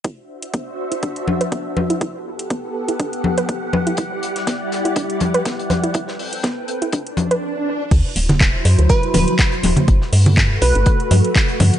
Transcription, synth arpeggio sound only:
X:1
M:4/4
L:1/16
Q:"Swing 16ths" 1/4=122
K:Dmix
V:1 name="Synth arpeggio sound"
E z3 B, z2 E D z2 B B, z B E | E z3 B, z2 E D z2 B B, z B E | E z3 B, z2 E D z2 B B, z B E | E z3 B, z2 E D z2 B z4 |
z16 | z16 |]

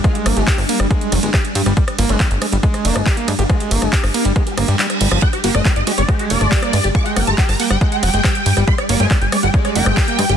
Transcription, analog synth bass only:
X:1
M:4/4
L:1/16
Q:1/4=139
K:Gphr
V:1 name="Analog synth bass" clef=bass
z2 G,,, G,,, z G,,, z G,,, z2 F,,, G,,, z2 G,, G,,, | z2 G,,, G,,, z G,,, z G,,, z2 F,,, G,,, z2 G,, G,,, | z2 G,,, G,,, z G,,, z G,,, z2 G,,, G,, z2 G,,, G,,, | z2 G,,, G,,, z G,,, z G,,, z2 F,,, G,,, z2 G,, G,,, |
z2 G,,, G,,, z G,,, z G,,, z2 F,,, G,,, z2 G,, G,,, | z2 G,,, G,,, z G,,, z G,,, z2 F,,, G,,, z2 G,, G,,, |]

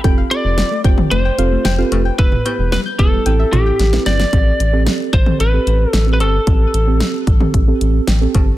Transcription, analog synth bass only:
X:1
M:4/4
L:1/16
Q:1/4=112
K:Am
V:1 name="Analog synth bass" clef=bass
F,,,2 z F,,,2 z F,,,2 F,,,2 F,,,2 F,,,2 F,,,2 | E,,,2 z E,,,2 z E,,,2 A,,,2 A,,,2 A,,,2 G,,,2 | A,,,2 A,,,3 z A,,,2 A,,,2 A,,,2 A,,,2 G,,,2 | A,,,2 A,,,3 z A,,,2 A,,,2 A,,,2 A,,,2 G,,,2 |]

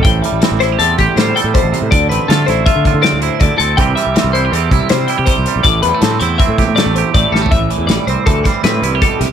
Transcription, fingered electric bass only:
X:1
M:5/4
L:1/16
Q:1/4=160
K:Am
V:1 name="Fingered electric bass" clef=bass
A,,,2 z A,,, z A,,,3 E,,2 A,,, z A,,2 z A,, z A,,, z A,, | D,,2 A,,, z D,2 A,,,2 z D,2 D,2 D,,2 z D,, z D,,2 | C,,2 z C,, z C,,3 E,,2 C,, z C,2 z C, z C,, z B,,, | A,,,2 E,, z A,,2 E,,2 z A,,2 A,,2 A,,,2 z A,,, z A,,,2 |
A,,, A,,, z E,, A,,, z C,, z D,,2 z2 A,,2 C,,2 z2 C,, z |]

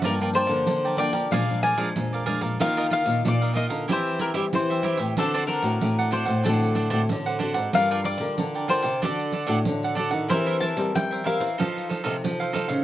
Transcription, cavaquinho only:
X:1
M:4/4
L:1/16
Q:1/4=93
K:Gm
V:1 name="Cavaquinho"
[FBdg] [FBdg] [FBdg]3 [Bdg] [FBdg] [Bdg] [_ABdf]2 [ABdf] [ABdf] z [Bdf] [ABdf] [Bdf] | [FBef] [FBef] [FBef]3 [Bef] [FBef] [Bef] [=EGc=e]2 [EGce] [EGce] z [Gce] [EGce] [Gce] | [Dcd^f] [Dcdf] [Dcdf]3 [cdf] [Dcdf] [cdf] [Dcdf]2 [Dcdf] [Dcdf] z [cdf] [Dcdf] [cdf] | [FBdg] [FBdg] [FBdg]3 [Bdg] [FBdg] [Bdg] [DAd^f]2 [DAdf] [DAdf] z [Adf] [DAdf] [Adf] |
[=EBc=e] [EBce] [EBce]3 [Bce] [EBce] [Bce] [_EAcf]2 [EAcf] [EAcf] z [Acf] [EAcf] [Acf] |]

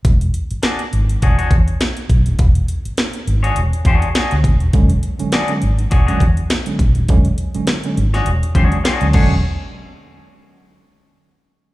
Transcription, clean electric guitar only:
X:1
M:4/4
L:1/16
Q:"Swing 16ths" 1/4=102
K:Emix
V:1 name="Clean electric guitar"
z4 [DFGd] z3 [DFGc] [DFGc] z6 | z6 z [DFGc] z2 [DFGc] z [DFGc] z3 | z4 [DFGd] z3 [DFGc] [DFGc] z6 | z6 z [DFGc] z2 [DFGc] z [DFGc] z [DFGc] z |
z16 |]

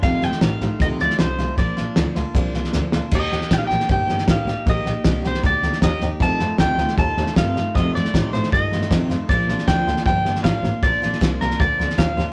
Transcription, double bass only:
X:1
M:4/4
L:1/8
Q:1/4=156
K:Bb
V:1 name="Double bass" clef=bass
F,,, F,,, A,,, A,,, D,, D,, C,, C,, | B,,, B,,, D,, D,, C,, C,, D,, D,, | E,, E,, B,,, B,,, G,,, G,,, A,,, A,,, | B,,, B,,, C,, C,, D,, D,, E,, E,, |
F,, F,, D,, D,, E,, E,, G,, G,, | F,, F,, A,, A,, G,, G,, F,, F,, | B,,, B,,, D,, D,, G,,, G,,, A,,, A,,, | B,,, B,,, C,, C,, D,, D,, E,, E,, |]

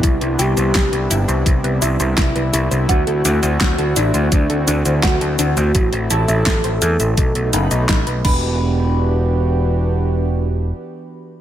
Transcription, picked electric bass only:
X:1
M:4/4
L:1/16
Q:1/4=84
K:Em
V:1 name="Picked electric bass" clef=bass
z C,, C,, C,, C,, C,, G,,, C,, C,, C,, C,, C,, C,, C,, C,, C,, | D,, D,, D,, D,, D,, D,, A,,, D,, D,, D,, D,, D,, z D,, D,, D,, | z A,,, A,,, A,,, z A,,, E,, A,,, B,,, B,,, F,,, B,,, z B,,, E,,,2- | E,,,12 z4 |]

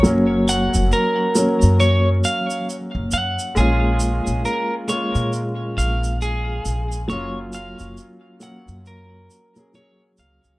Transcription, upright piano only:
X:1
M:4/4
L:1/16
Q:"Swing 16ths" 1/4=68
K:Gblyd
V:1 name="Upright piano"
[G,B,D]6 [G,B,D]8- [G,B,D]2 | [A,B,DF]6 [A,B,DF]8- [A,B,DF]2 | [G,B,DF]6 [G,B,D]4- [G,B,D] [G,B,DA] [G,B,DA]4 |]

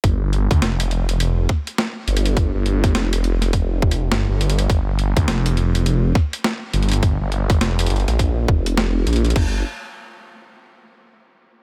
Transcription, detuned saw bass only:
X:1
M:4/4
L:1/16
Q:"Swing 16ths" 1/4=103
K:Gm
V:1 name="Detuned saw bass" clef=bass
G,,,3 D,, F,,,6 z4 G,,,2- | G,,, G,,,3 F,,,6 F,,,2 G,,, G,,,3 | G,,,3 D,, F,,,6 z4 G,,,2- | G,,, G,,,3 F,,,2 G,,, B,,,3 F,,,4 B,,,2 |
G,,,2 z12 z2 |]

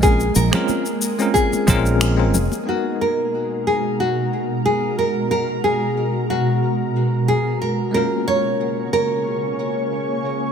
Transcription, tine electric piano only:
X:1
M:4/4
L:1/16
Q:"Swing 16ths" 1/4=91
K:G#dor
V:1 name="Tine electric piano"
[G,^B,CEA] z2 [G,B,CEA]2 z2 [G,B,CEA]3 [G,B,CEA]3 [G,B,CEA] z2 | [G,B,DFA]16- | [G,B,DFA]16 | [G,A,CEA]16 |]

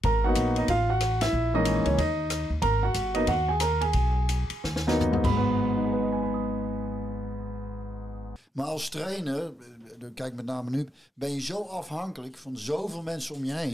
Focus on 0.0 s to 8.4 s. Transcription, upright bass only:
X:1
M:4/4
L:1/8
Q:"Swing" 1/4=177
K:G#m
V:1 name="Upright bass" clef=bass
G,,,2 A,,,2 =A,,,4 | A,,,3 C,, D,,3 D,, | G,,,2 =G,,,2 D,,4 | B,,,3 z D,,3 G,,,- |
G,,,8- | G,,,8 |]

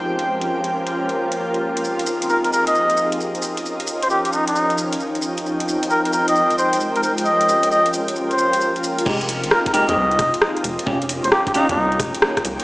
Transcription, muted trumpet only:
X:1
M:4/4
L:1/16
Q:"Swing 16ths" 1/4=133
K:Fm
V:1 name="Muted trumpet"
z16 | z4 B B B e4 z4 z | z3 c G G E E3 z6 | z4 B B B e3 c2 z B B z |
e4 e2 z3 c4 z3 | z4 B B B e4 z4 z | z3 c G G E E3 z6 |]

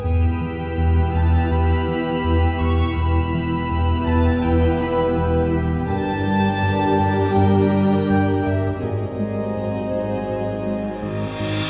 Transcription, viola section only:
X:1
M:4/4
L:1/8
Q:1/4=82
K:E
V:1 name="Viola section"
[B,E]8 | [B,E]8 | [=G,=D]8 | [F,^B,]6- [F,B,] z |]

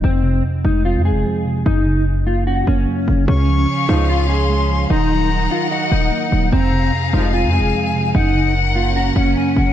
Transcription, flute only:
X:1
M:4/4
L:1/8
Q:1/4=148
K:Fphr
V:1 name="Flute"
z8 | z8 | d'4 c'4 | b4 g4 |
b4 a4 | g4 b g a g |]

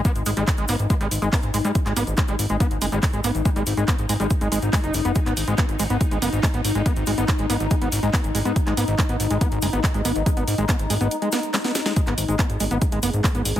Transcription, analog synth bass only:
X:1
M:4/4
L:1/16
Q:1/4=141
K:G#m
V:1 name="Analog synth bass" clef=bass
z G,,, G,,, G,,, z G,,, G,,, G,,, z G,,, G,,, G,,, z G,,, G,,, G,, | z G,,, G,,, G,,, z G,,, G,,, G,,, z G,,, F,,, G,,, z G,,, G,,, G,,, | z G,,, G,,, G,,, z G,,, G,,, G,,, z G,,, G,,, G,,, z F,,, F,,, F,,, | z G,,, G,,, G,,, z G,,, G,,, G,,, z G,,, F,,, G,,, z G,,, G,,, G,,, |
z G,,, G,,, G,,, z G,,, G,,, G,,, z G,,, G,,, G,,, z G,,, G,,, G,, | z G,,, G,,, G,,, z G,,, G,,, G,,, z G,,, F,,, G,,, z G,,, G,,, G,,, | z G,,, G,,, G,,, z G,,, G,,, G,,, z8 | z G,,, G,,, G,,, z G,,, G,,, G,,, z G,,, F,,, G,,, z G,,, G,,, G,,, |]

